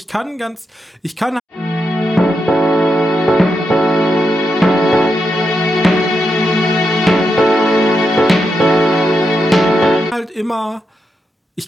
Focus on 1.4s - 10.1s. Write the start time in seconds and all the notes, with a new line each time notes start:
1.56 E3 A3 F#4
2.17 C#4 E4 F#4 A4, snare
2.48 C#4 E4 F#4 A4
3.28 C#4 E4 F#4 A4
3.40 snare
3.70 C#4 E4 F#4 A4
4.62 C#4 E4 F#4 A4, snare
4.93 C#4 E4 F#4 A4
5.85 snare
7.07 C#4 E4 F#4 A4, snare
7.38 C#4 E4 F#4 A4
8.17 C#4 E4 F#4 A4
8.30 snare
8.60 C#4 E4 F#4 A4
9.52 C#4 E4 F#4 A4, snare
9.82 C#4 E4 F#4 A4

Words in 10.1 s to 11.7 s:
halt immer, ich